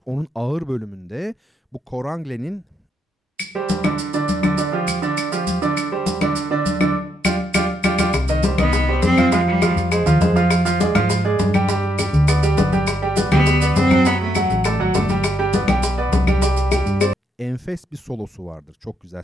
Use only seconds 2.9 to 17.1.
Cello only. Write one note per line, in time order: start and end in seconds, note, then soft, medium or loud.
8.60 9.00 B3 medium
9.03 9.31 C4 medium
9.32 9.39 G#3 medium
9.48 9.75 G3 medium
13.32 13.73 B3 medium
13.76 14.08 C4 loud
14.06 14.21 B3 medium
14.21 14.48 A3 medium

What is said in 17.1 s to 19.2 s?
enfes bir solosu vardır. Çok güzel.